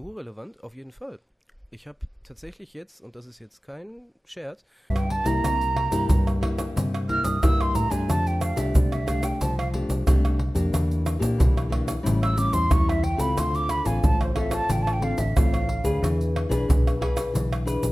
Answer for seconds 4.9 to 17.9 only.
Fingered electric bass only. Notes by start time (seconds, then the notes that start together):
Already playing: G2
5.26 C2
5.44 C2
5.92 G2
6.11 G2
6.76 G2
7.25 G2
7.43 G2
7.75 A2
7.91 G2
8.09 F2
8.57 C2
8.76 C2
9.41 C2
9.89 C2
10.07 C2
10.55 F2
10.73 E2
11.21 A#2
11.40 B1
12.06 A1
12.53 E2
12.72 E2
13.19 C#2
13.38 D2
13.86 A1
14.04 A1
14.70 A1
15.18 A1
15.37 A1
15.84 D2
16.03 E2
16.50 B1
16.69 B1
17.35 B1
17.83 B1